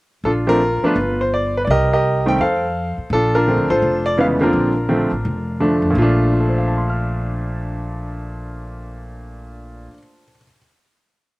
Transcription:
0.24 A#1 D4 F4 A4
0.47 F3 A3 C4 D4 F4 A#4
0.83 F3 A3 B3 D4 B4, muted upright bass stroke
0.87 F4
0.96 G1
1.21 C5
1.34 D5
1.57 B4
1.65 C2 D5
1.71 G4 A#4 D#5
1.93 G4 A#4 D#5
2.26 D#3 G3 A3 C4 G5
2.38 F2 A4 C5 F5
2.98 muted upright bass stroke
3.10 A#1 D4 F4 A4
3.35 D4 F4 A#4
3.47 D3 F3 A3 C4
3.58 D2
3.70 A1 F4 A4 C5
3.82 F1
4.06 D5
4.17 C#3 E3 G#3 B3 F5
4.41 D3 F3 A#3 C4 D4 F4 A#4
4.53 A#1
4.89 D3 F3 A3 C4
5.11 A1
5.25 F1
5.60 D3 F3 A3 D4
5.82 F2
5.90 A#2 F3
5.95 A#1 A3 F4
6.02 D4
6.32 F4
6.40 A4
6.49 C5
6.58 F5
6.68 A5
6.78 C6
6.90 F6

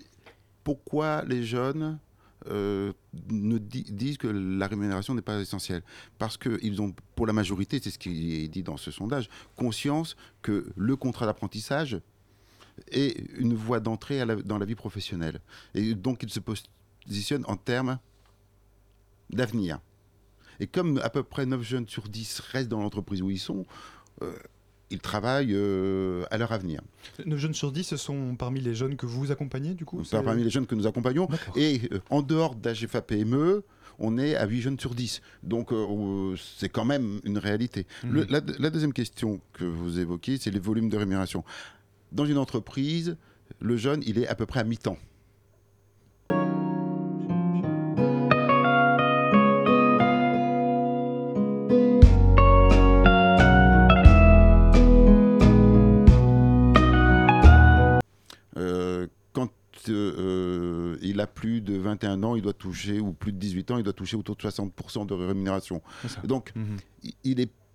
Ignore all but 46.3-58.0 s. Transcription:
Already playing: D#3 F#3 C#4 F4 C#5
46.30 A#4
47.29 F3
47.63 D#3
47.97 C#3 B3 F4 B4
48.31 B4 D#5
48.49 C#5
48.64 F5
48.99 D#5
49.31 G#3 C#5
49.66 B3 F4 B4 D#5
49.98 C#3 B3 F4 B4 F5
50.33 B4
51.35 G#3
51.69 B3 F4 B4
52.02 F#1 F#3 C#4 A#4, kick, closed hi-hat
52.38 C#5
52.69 C#4, cross-stick, closed hi-hat
53.04 F#3 F5
53.37 B1 C#3 F#5, cross-stick, closed hi-hat
53.72 D#3
53.90 E5
53.96 F5
54.03 E1 E3 G#3 G#4 B4 E5, kick, closed hi-hat
54.72 B3, cross-stick, closed hi-hat
55.06 G#3
55.40 A#1 D#3, cross-stick, closed hi-hat
55.74 C#3
56.07 B1 B2 F#4 D#5, kick, closed hi-hat
56.74 D#4 D#5, cross-stick, closed hi-hat
56.93 F#5
57.09 F#3
57.29 G#5
57.42 D#2 A#2 F#5, cross-stick, closed hi-hat
57.76 B2

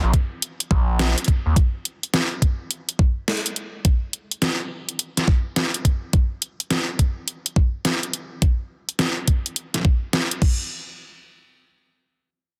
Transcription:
0.03 A#1
0.14 kick, closed hi-hat
0.42 closed hi-hat
0.60 closed hi-hat
0.71 A#1, kick
0.99 snare, closed hi-hat
1.18 closed hi-hat
1.24 kick, closed hi-hat
1.28 closed hi-hat
1.46 D#2
1.56 kick, closed hi-hat
1.85 closed hi-hat
2.03 closed hi-hat
2.14 snare, closed hi-hat
2.42 kick, closed hi-hat
2.71 closed hi-hat
2.89 closed hi-hat
2.99 kick
3.28 snare, closed hi-hat
3.37 closed hi-hat
3.46 closed hi-hat
3.56 closed hi-hat
3.85 kick, closed hi-hat
4.13 closed hi-hat
4.31 closed hi-hat
4.42 snare, closed hi-hat
4.89 closed hi-hat
4.99 closed hi-hat
5.17 snare, closed hi-hat
5.28 kick
5.56 snare, closed hi-hat
5.74 closed hi-hat
5.85 kick, closed hi-hat
6.13 kick, closed hi-hat
6.42 closed hi-hat
6.60 closed hi-hat
6.71 snare, closed hi-hat
6.99 kick, closed hi-hat
7.28 closed hi-hat
7.46 closed hi-hat
7.56 kick
7.85 snare, closed hi-hat
8.03 closed hi-hat
8.13 closed hi-hat
8.42 kick, closed hi-hat
8.89 closed hi-hat
8.99 snare, closed hi-hat
9.28 kick, closed hi-hat
9.46 closed hi-hat
9.56 closed hi-hat
9.74 snare, closed hi-hat
9.76 snare
9.80 snare
9.81 snare
9.83 kick, snare
10.13 snare, closed hi-hat
10.31 closed hi-hat
10.42 kick, crash

